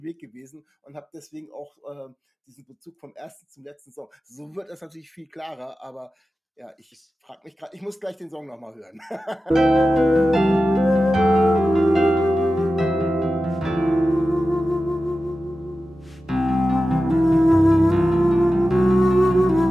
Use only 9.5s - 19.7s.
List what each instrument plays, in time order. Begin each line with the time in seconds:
Already playing: harp D2 E4 C5
9.55 harp C4 E5 G5, alto flute C5
9.75 harp E4
9.96 harp C4, alto flute B4
10.15 harp G3
10.33 harp F3 F5 A5, alto flute G4
10.54 harp G3
10.75 harp C4, alto flute C5
10.95 harp G3
11.14 harp F2 C5 G5, alto flute A4
11.35 harp F4
11.55 harp E4, alto flute G4
11.75 harp F4
11.95 harp C4 C5 F5
12.17 harp F4
12.37 harp C4
12.57 harp F3
12.78 harp E3 C5 E5
13.00 harp F3
13.22 harp C4
13.44 harp F3
13.61 harp D2 F3 C4 E4 G4
13.65 alto flute F4, harp A4 D5
16.29 harp C2, alto flute C4
16.48 harp A3
16.69 harp D4
16.91 harp E3
17.10 harp F3, alto flute E4
17.32 harp E3
17.51 harp G2
17.71 harp A3
17.90 harp C2, alto flute F4
18.12 harp A3
18.31 harp D4
18.52 harp G3
18.69 harp C2, alto flute F#4
18.90 harp A3
19.10 harp D4
19.30 harp F#3
19.49 harp G3, alto flute E4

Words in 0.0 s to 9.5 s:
Weg gewesen und habe deswegen auch äh, diesen Bezug vom ersten zum letzten Song. So wird das natürlich viel klarer, aber ja, ich frage mich gerade, ich muss gleich den Song nochmal hören.